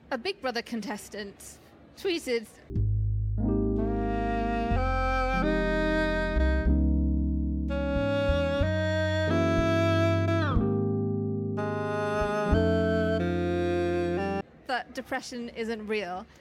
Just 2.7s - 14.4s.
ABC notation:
X:1
M:4/4
L:1/8
Q:"Swing" 1/4=62
K:Ab
V:1 name="Tenor saxophone"
z2 B,2 C E2 E | z2 D2 E _F2 F | z2 A,2 =A, F,2 G, |]
V:2 name="Tine electric piano"
z [A,B,CEG]3 z [F,A,CEG]3 | [_F,A,_CDE]4 z [F,B,D_GA]3 | [E,A,B,CG]4 [F,=A,^CE=A]4 |]
V:3 name="Upright bass" clef=bass
A,,,4 F,,,3 C,, | D,,2- (3D,, A,, _F,, _G,,2 =G,,2 | A,,3 z F,,4 |]